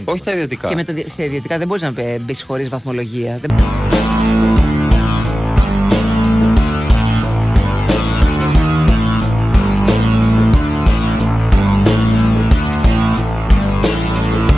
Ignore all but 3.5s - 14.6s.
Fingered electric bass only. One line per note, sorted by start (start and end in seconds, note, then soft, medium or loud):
3.59 3.89 G1 loud
3.92 4.54 A1 loud
4.58 4.89 D2 loud
4.91 5.22 A1 loud
5.24 5.55 A1 medium
5.58 5.88 G1 loud
5.91 6.53 A1 medium
6.56 6.87 D2 loud
6.89 7.20 A1 medium
7.22 7.53 A1 medium
7.56 7.87 G1 loud
7.88 8.19 A1 loud
8.22 8.53 D2 medium
8.54 8.85 D#2 loud
8.88 9.19 A1 medium
9.21 9.52 A1 medium
9.54 9.85 G1 loud
9.87 10.49 A1 medium
10.53 10.84 D2 loud
10.86 11.17 A1 loud
11.19 11.50 A1 medium
11.52 11.83 G1 loud
11.85 12.47 A1 loud
12.51 12.82 D2 loud
12.84 13.15 A1 loud
13.17 13.48 A1 medium
13.50 13.81 G1 loud
13.83 14.45 A1 loud
14.49 14.57 D2 medium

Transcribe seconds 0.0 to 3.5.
Όχι στα ιδιωτικά. Και με το, δι- στα ιδιωτικά δεν μπορείς να μπει χωρίς βαθμολογία. Δεν